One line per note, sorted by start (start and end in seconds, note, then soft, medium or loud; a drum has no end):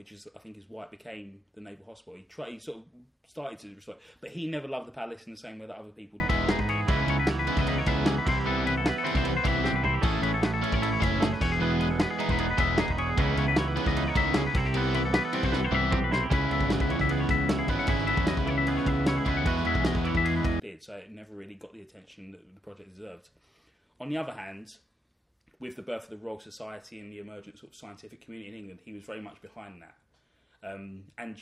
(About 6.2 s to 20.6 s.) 6.20 6.67 E2 medium
6.20 6.88 B3 medium
6.20 6.49 D#4 medium
6.20 6.68 G#4 medium
6.29 6.54 E1 medium
6.29 6.56 E3 medium
6.29 6.67 G#3 medium
6.29 6.56 G#3 medium
6.29 6.56 B3 loud
6.29 6.56 E4 loud
6.29 6.49 E5 medium
6.29 kick medium
6.29 ride medium
6.48 6.68 D#4 medium
6.48 6.59 G#4 medium
6.48 snare loud
6.48 ride loud
6.59 6.83 G#2 loud
6.59 6.69 B4 medium
6.59 kick medium
6.68 6.89 E2 medium
6.68 6.87 G#4 medium
6.68 6.79 C#5 medium
6.68 snare soft
6.68 ride medium
6.79 6.90 G#4 medium
6.87 7.05 C#2 medium
6.87 7.28 C#3 medium
6.87 7.15 C#3 medium
6.87 7.27 E3 soft
6.87 7.15 G#3 medium
6.87 7.09 B3 medium
6.87 7.15 C#4 medium
6.87 7.66 D#4 medium
6.87 7.15 E4 medium
6.87 8.26 E4 medium
6.87 7.09 B4 medium
6.87 kick loud
6.87 ride loud
7.07 7.48 C#2 loud
7.07 7.47 B3 medium
7.07 7.19 C#5 medium
7.07 ride medium
7.19 7.29 B4 medium
7.27 8.06 E3 medium
7.27 7.39 C#5 medium
7.27 snare loud
7.27 ride loud
7.38 7.59 B4 medium
7.38 snare soft
7.47 7.74 C#3 medium
7.47 7.74 G#3 loud
7.47 7.87 B3 medium
7.47 7.74 C#4 medium
7.47 7.73 E4 loud
7.47 ride medium
7.56 7.81 C#2 medium
7.56 7.68 D#5 medium
7.56 kick medium
7.56 snare soft
7.67 8.25 D#4 medium
7.67 7.78 B4 medium
7.67 ride loud
7.78 7.87 C#5 medium
7.86 8.18 C#2 medium
7.86 8.14 C#3 medium
7.86 8.13 G#3 medium
7.86 8.28 B3 medium
7.86 8.13 C#4 medium
7.86 8.13 E4 loud
7.86 8.07 E5 medium
7.86 kick medium
7.86 ride medium
8.06 8.64 E3 medium
8.06 8.17 G#4 medium
8.06 snare loud
8.06 ride loud
8.18 8.28 B4 medium
8.25 8.91 C2 loud
8.25 8.66 C3 medium
8.25 9.83 E4 medium
8.25 8.38 C5 medium
8.25 kick loud
8.25 snare soft
8.25 crash medium
8.39 8.48 G4 medium
8.46 8.72 E3 medium
8.46 8.72 G3 medium
8.46 8.86 B3 medium
8.46 8.72 C4 medium
8.46 8.72 E4 loud
8.46 8.66 A4 medium
8.65 9.43 E3 medium
8.65 8.76 B4 medium
8.65 ride medium
8.78 8.88 A4 medium
8.86 9.23 B3 medium
8.86 8.97 B4 medium
8.86 snare loud
8.86 ride loud
8.96 9.17 A4 medium
8.96 snare soft
9.04 9.31 E3 medium
9.04 9.31 G3 medium
9.04 9.63 C4 medium
9.04 9.31 C4 medium
9.04 9.31 E4 loud
9.04 ride medium
9.15 9.39 C2 medium
9.15 9.27 C5 medium
9.15 kick medium
9.15 snare soft
9.24 9.86 B3 medium
9.24 9.36 A4 medium
9.24 ride loud
9.37 9.47 C5 medium
9.44 9.69 C2 medium
9.44 10.01 E3 medium
9.44 9.70 E3 medium
9.44 9.70 G3 medium
9.44 9.70 C4 loud
9.44 9.70 E4 loud
9.44 9.66 E5 medium
9.44 kick medium
9.44 ride medium
9.64 9.82 C4 medium
9.64 9.75 G4 medium
9.64 snare medium
9.73 9.97 C2 medium
9.73 9.84 B4 medium
9.83 10.01 C3 medium
9.83 10.03 E4 medium
9.83 9.94 C5 medium
9.83 floor tom medium
9.94 10.04 G4 medium
10.01 10.19 A1 medium
10.01 11.40 A2 medium
10.01 10.29 E3 medium
10.01 10.41 A3 medium
10.01 10.29 A3 medium
10.01 10.21 C#4 medium
10.01 10.29 C#4 medium
10.01 10.82 E4 medium
10.01 10.29 E4 medium
10.01 11.41 G#4 medium
10.01 10.23 A4 medium
10.01 kick loud
10.01 crash loud
10.22 10.62 A1 loud
10.22 10.61 C#4 medium
10.22 10.33 B4 medium
10.22 ride medium
10.34 10.44 A4 medium
10.42 11.19 A3 medium
10.42 10.53 B4 medium
10.42 snare loud
10.42 ride loud
10.54 10.74 A4 medium
10.62 10.88 E3 medium
10.62 10.88 A3 loud
10.62 10.88 C#4 medium
10.62 11.00 C#4 medium
10.62 10.88 E4 loud
10.62 ride medium
10.72 10.96 A1 medium
10.72 10.83 C#5 medium
10.72 kick medium
10.82 12.20 E4 medium
10.82 10.92 A4 medium
10.82 ride loud
10.93 11.02 C#5 medium
11.00 11.33 F#1 medium
11.00 11.27 E3 medium
11.00 11.27 A3 medium
11.00 11.27 C#4 loud
11.00 11.38 C#4 medium
11.00 11.27 E4 loud
11.00 11.22 E5 medium
11.00 kick medium
11.00 ride medium
11.20 11.38 A3 medium
11.20 11.33 G#4 medium
11.20 snare loud
11.20 ride loud
11.33 11.42 B4 medium
11.33 snare soft
11.40 12.04 E1 loud
11.40 12.96 E2 medium
11.40 12.96 G#4 medium
11.40 11.51 C#5 medium
11.40 kick loud
11.40 crash medium
11.51 11.60 G#4 medium
11.51 snare soft
11.60 11.86 E3 medium
11.60 11.86 G#3 medium
11.60 11.87 B3 medium
11.60 12.00 B3 medium
11.60 11.87 E4 medium
11.60 11.80 G#4 medium
11.80 12.56 G#3 medium
11.80 11.91 B4 medium
11.80 ride medium
11.91 12.00 A4 medium
11.99 12.39 B3 medium
11.99 12.10 B4 medium
11.99 snare loud
11.99 ride loud
12.11 12.30 G#4 medium
12.19 12.45 E3 medium
12.19 12.45 G#3 medium
12.19 12.45 B3 loud
12.19 12.77 D#4 medium
12.19 12.45 E4 loud
12.19 ride medium
12.28 12.53 E1 medium
12.28 12.40 B4 medium
12.28 kick medium
12.38 13.18 B3 medium
12.38 12.50 G#4 medium
12.38 ride loud
12.51 12.60 B4 medium
12.57 12.82 E1 medium
12.57 12.85 E3 medium
12.57 12.95 G#3 medium
12.57 12.84 G#3 medium
12.57 12.84 B3 loud
12.57 12.84 E4 loud
12.57 12.79 E5 medium
12.57 kick medium
12.57 ride medium
12.78 12.96 D#4 medium
12.78 12.90 G#4 medium
12.78 snare loud
12.78 ride loud
12.88 13.12 E1 loud
12.88 12.99 B4 medium
12.88 kick medium
12.97 13.17 E2 medium
12.97 13.16 G#4 medium
12.97 13.08 C#5 medium
12.97 ride medium
13.09 13.19 G#4 medium
13.17 13.33 C#2 loud
13.17 13.57 C#3 medium
13.17 13.43 C#3 medium
13.17 13.57 E3 medium
13.17 13.43 G#3 medium
13.17 13.37 B3 medium
13.17 13.44 C#4 medium
13.17 13.96 D#4 medium
13.17 13.44 E4 medium
13.17 14.56 E4 medium
13.17 13.38 B4 loud
13.17 kick loud
13.17 ride medium
13.37 13.77 C#2 medium
13.37 13.76 B3 medium
13.37 13.48 C#5 medium
13.37 ride medium
13.48 13.57 B4 medium
13.56 14.13 E3 medium
13.56 13.68 C#5 medium
13.56 snare loud
13.56 ride loud
13.68 13.87 B4 medium
13.76 14.02 C#3 medium
13.76 14.02 G#3 medium
13.76 14.59 B3 medium
13.76 14.02 C#4 loud
13.76 14.02 E4 medium
13.76 ride medium
13.86 14.10 C#2 medium
13.86 13.97 D#5 medium
13.86 kick medium
13.86 snare soft
13.96 14.53 D#4 medium
13.96 14.08 B4 medium
13.96 ride loud
14.08 14.17 C#5 medium
14.14 14.47 C#2 medium
14.14 14.42 C#3 medium
14.14 14.34 D#3 medium
14.14 14.42 G#3 medium
14.14 14.41 C#4 medium
14.14 14.41 E4 loud
14.14 14.36 E5 medium
14.14 kick medium
14.14 ride medium
14.34 14.55 C#3 medium
14.34 14.46 G#4 medium
14.34 snare loud
14.34 ride loud
14.47 14.57 B4 medium
14.54 15.18 C2 loud
14.54 14.95 C3 medium
14.54 16.10 E4 medium
14.54 14.66 C5 medium
14.54 kick loud
14.54 ride medium
14.64 14.76 G4 medium
14.64 snare soft
14.74 15.00 C3 medium
14.74 15.00 G3 medium
14.74 15.12 B3 medium
14.74 15.00 C4 medium
14.74 15.00 E4 loud
14.74 14.95 A4 medium
14.74 ride loud
14.94 15.70 E3 medium
14.94 15.04 B4 medium
14.94 ride medium
15.05 15.14 A4 medium
15.13 15.51 B3 medium
15.13 15.24 B4 medium
15.13 snare loud
15.13 ride loud
15.25 15.44 A4 medium
15.33 15.59 C3 medium
15.33 15.59 G3 loud
15.33 15.59 C4 loud
15.33 15.90 C4 medium
15.33 15.59 E4 loud
15.33 ride medium
15.43 15.67 C2 medium
15.43 15.54 C5 medium
15.43 kick medium
15.52 16.09 B3 medium
15.52 15.65 A4 medium
15.52 snare medium
15.65 15.74 C5 medium
15.71 15.96 C2 medium
15.71 15.98 C3 medium
15.71 16.09 E3 medium
15.71 15.98 G3 medium
15.71 15.98 C4 medium
15.71 15.98 E4 medium
15.71 15.93 E5 medium
15.71 mid tom medium
15.91 16.09 C4 medium
15.91 16.03 G4 medium
15.91 kick loud
16.02 16.26 B1 medium
16.02 16.13 B4 medium
16.11 16.29 C3 medium
16.11 16.29 E4 medium
16.11 16.23 C5 medium
16.11 snare medium
16.23 16.32 G4 medium
16.30 16.47 C#2 medium
16.30 16.90 C#3 medium
16.30 17.68 C#3 medium
16.30 17.70 G#3 medium
16.30 17.68 C#4 medium
16.30 17.49 E4 medium
16.30 17.68 E4 medium
16.30 16.52 B4 medium
16.30 kick loud
16.30 ride medium
16.51 16.59 C#2 medium
16.51 17.11 B3 medium
16.51 16.72 E5 medium
16.51 ride medium
16.60 16.76 G#1 medium
16.60 kick medium
16.70 16.81 D#5 medium
16.70 snare loud
16.70 ride medium
16.80 16.96 C#2 medium
16.80 16.91 B4 medium
16.80 kick medium
16.89 18.46 E3 medium
16.89 17.01 C#5 medium
16.89 ride medium
16.99 17.24 C#2 medium
16.99 17.11 E5 medium
16.99 kick medium
16.99 snare soft
17.09 17.69 B3 medium
17.09 17.20 G#4 medium
17.09 ride medium
17.20 17.30 C#5 medium
17.29 17.61 C#2 medium
17.29 17.49 E5 medium
17.29 kick medium
17.29 snare soft
17.29 ride medium
17.49 17.89 E4 medium
17.49 17.59 C#5 medium
17.49 snare loud
17.49 ride medium
17.59 17.69 G#4 medium
17.67 17.76 G#1 medium
17.67 17.86 C#3 medium
17.67 17.87 G#3 medium
17.67 17.92 B3 soft
17.67 17.87 C#4 medium
17.67 17.89 E4 medium
17.67 17.79 B4 medium
17.67 kick medium
17.67 ride medium
17.78 17.89 F#5 medium
17.78 snare soft
17.87 18.12 G#1 loud
17.87 19.25 C#3 medium
17.87 18.48 C#3 medium
17.87 19.26 G#3 medium
17.87 19.25 C#4 medium
17.87 19.24 E4 medium
17.87 19.08 E4 medium
17.87 18.08 B4 medium
17.87 kick loud
17.87 ride medium
17.98 snare soft
18.07 18.68 B3 medium
18.07 18.28 E5 medium
18.07 ride medium
18.17 18.34 E2 medium
18.17 kick medium
18.27 18.38 D#5 medium
18.27 snare loud
18.27 ride medium
18.37 18.77 C#2 medium
18.37 18.48 B4 medium
18.37 kick medium
18.46 19.50 E3 medium
18.46 18.57 C#5 medium
18.46 ride medium
18.58 18.68 E5 medium
18.67 19.27 B3 medium
18.67 18.77 G#4 medium
18.67 ride medium
18.77 18.87 C#5 medium
18.77 snare soft
18.85 19.18 C#2 medium
18.85 19.07 E5 medium
18.85 kick medium
18.85 ride medium
19.06 19.47 E4 medium
19.06 19.17 C#5 medium
19.06 snare loud
19.06 ride medium
19.17 19.28 G#4 medium
19.25 19.45 C#2 medium
19.25 19.45 C#3 medium
19.25 19.45 G#3 medium
19.25 19.65 B3 soft
19.25 19.45 C#4 medium
19.25 19.47 E4 medium
19.25 19.37 B4 medium
19.25 kick medium
19.25 ride medium
19.37 19.47 F#5 medium
19.45 19.62 E2 medium
19.45 20.60 E2 medium
19.45 20.60 E3 medium
19.45 20.60 G#3 medium
19.45 20.60 B3 medium
19.45 20.60 E4 loud
19.45 20.60 F#4 medium
19.45 19.66 B4 medium
19.45 kick loud
19.45 ride medium
19.56 snare soft
19.65 19.74 E2 medium
19.65 20.24 G#3 medium
19.65 19.86 E5 medium
19.65 ride soft
19.75 19.91 B1 medium
19.75 kick medium
19.84 19.96 D#5 medium
19.84 snare loud
19.84 ride medium
19.94 20.11 E2 medium
19.94 20.07 B4 medium
19.94 kick medium
20.04 20.60 E3 medium
20.04 20.16 C#5 medium
20.04 ride medium
20.14 20.39 E2 medium
20.14 20.26 E5 medium
20.14 kick medium
20.24 20.60 G#3 medium
20.24 20.35 G#4 medium
20.24 ride medium
20.37 20.46 B4 medium
20.44 20.60 E2 medium
20.44 20.60 D#5 medium
20.44 kick medium
20.44 ride medium